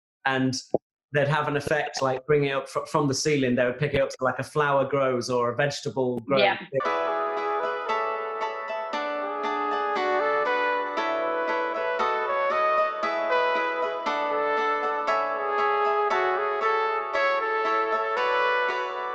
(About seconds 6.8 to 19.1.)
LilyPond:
<<
  \new Staff \with { instrumentName = "Cavaquinho" } { \time 2/4 \key a \major \tempo 4 = 117 <e' gis' b' e''>4 <e' gis' b' e''>8 <gis' b' e''>8 | <cis'' e'' a'' b''>4 <cis'' e'' a'' b''>8 <e'' a'' b''>8 | <d' d'' fis'' a''>4 <d' d'' fis'' a''>8 <d'' fis'' a''>8 | <d' b' d'' fis''>4 <d' b' d'' fis''>4 |
<e' a' cis'' e''>4 <e' a' cis'' e''>8 <a' cis'' e''>8 | <fis' a' b' dis''>4 <fis' a' b' dis''>8 <a' b' dis''>8 | <e' gis' b' e''>4 <e' gis' b' e''>8 <gis' b' e''>8 | <d' a' d'' fis''>4 <d' a' d'' fis''>8 <a' d'' fis''>8 |
<cis'' e'' gis'' b''>4 <cis'' e'' gis'' b''>8 <e'' gis'' b''>8 | <cis'' e'' a'' b''>4 <cis'' e'' a'' b''>4 | <e' a' cis'' e''>4 <e' a' cis'' e''>8 <a' cis'' e''>8 | <fis' b' cis'' d''>4 <fis' b' cis'' d''>4 | }
  \new Staff \with { instrumentName = "Trumpet" } { \time 2/4 \key a \major b'8 gis'4 b'8 | a'4. r8 | r8 gis'4. | fis'8 a'8 b'8. r16 |
r8 b'4 b'8 | a'8 cis''8 dis''8. r16 | r8 b'4. | r8 a'4. |
r8 gis'4. | fis'8 gis'8 a'8. r16 | cis''8 a'8~ \tuplet 3/2 { a'4 a'8 } | b'4. r8 | }
>>